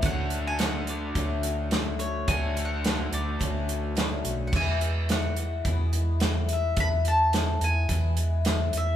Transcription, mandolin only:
\new Staff \with { instrumentName = "Mandolin" } { \time 4/4 \key e \mixolydian \tempo 4 = 107 fis''8. gis''16 fis''8 d''4 r4 cis''8 | \tuplet 3/2 { gis''4 fis''8~ } fis''16. r32 d''2 r16. fis''32 | gis''4 fis''2~ fis''8 e''8 | b''8 a''4 gis''2 e''8 | }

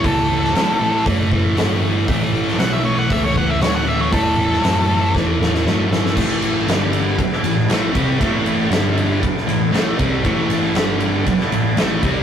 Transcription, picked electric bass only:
\new Staff \with { instrumentName = "Picked electric bass" } { \clef bass \time 4/4 \key g \lydian \tempo 4 = 118 cis,4 a,,4 fis,,4 g,,4 | a,,4 b,,4 cis,4 d,4 | e,4 fis,4 e,4 g,4 | a,,4 g,,4 r8 a,,8 a,,8 c,8 |
a,,4 g,,4 r8 a,,8 a,,8 c,8 | a,,4 g,,4 r8 a,,8 a,,8 c,8 | }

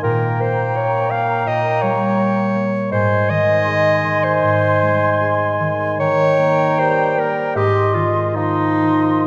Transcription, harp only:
\new Staff \with { instrumentName = "Harp" } { \clef bass \time 4/4 \key aes \major \tempo 4 = 78 bes,8 bes8 des''8 bes8 bes,8 g8 des''8 bes8 | aes,8 ees8 aes'8 ees8 aes,8 aes8 aes'8 ees8 | ees8 bes8 bes'8 bes8 aes,8 ees8 aes'8 ees8 | }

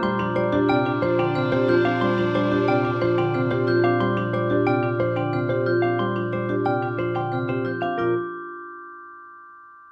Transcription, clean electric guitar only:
\new Staff \with { instrumentName = "Clean electric guitar" } { \time 6/4 \key c \dorian \tempo 4 = 181 c'''8 r8 c''8 r8 g''8 r8 c''8 g''8 r8 c''8 r8 f''8 | c'''8 r8 c''8 r8 g''8 r8 c''8 g''8 r8 c''8 r8 f''8 | c'''8 r8 c''8 r8 g''8 r8 c''8 g''8 r8 c''8 r8 f''8 | c'''8 r8 c''8 r8 g''8 r8 c''8 g''8 r8 c''8 r8 f''8 |
bes'8 r1 r4. | }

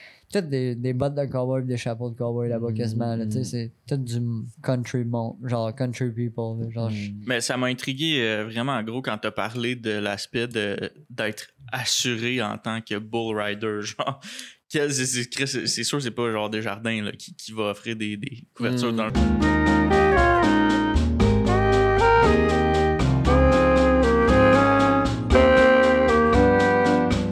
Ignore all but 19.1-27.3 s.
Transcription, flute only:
\new Staff \with { instrumentName = "Flute" } { \time 4/4 \key ees \mixolydian \tempo 4 = 117 r8 bes'4 ees''8 des''8 bes'4 r8 | r8 ees''4 g''8 ees''8 ees''4 r8 | aes'4. g'8 aes'8 aes'4 r8 | g'4. g'8 g'4. r8 | }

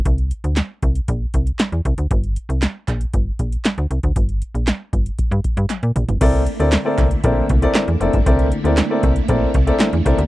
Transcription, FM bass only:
\new Staff \with { instrumentName = "FM bass" } { \clef bass \time 4/4 \key c \mixolydian \tempo 4 = 117 c,8. d,8 r16 c,8 bes,,8 c,8 r16 e,16 c,16 d,16 | g,,8. c,8 r16 bes,,8 g,,8 bes,,8 r16 d,16 c,16 d,16 | g,,8. bes,,8 r16 g,,8 r16 g,16 r16 g,16 r16 bes,16 bes,,16 g,,16 | c,8. d,8 r16 c,8 bes,,8 c,8 r16 e,16 f,,16 g,,16 |
c,8. d,8 r16 c,8 bes,,8 c,8 r16 e,16 c,16 d,16 | }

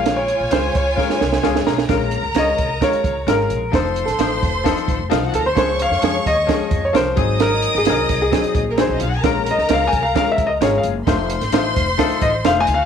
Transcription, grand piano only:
\new Staff \with { instrumentName = "Grand piano" } { \time 4/4 \key bes \minor \tempo 4 = 131 f''16 des''8. c''8 des''2 r8 | r4 ees''4 des''4 bes'4 | \tuplet 3/2 { c''4 a'8~ } a'4~ a'16 r4 r16 a'16 c''16 | c''8 f''4 ees''4~ ees''16 des''16 c''4 |
bes'8. aes'16 bes'8. aes'4~ aes'16 c''8 r8 | r8 ees''8 \tuplet 3/2 { f''8 aes''8 f''8 f''8 e''8 ees''8 des''8 f''8. r16 } | r2 r8 ees''8 \tuplet 3/2 { f''8 aes''8 f''8 } | }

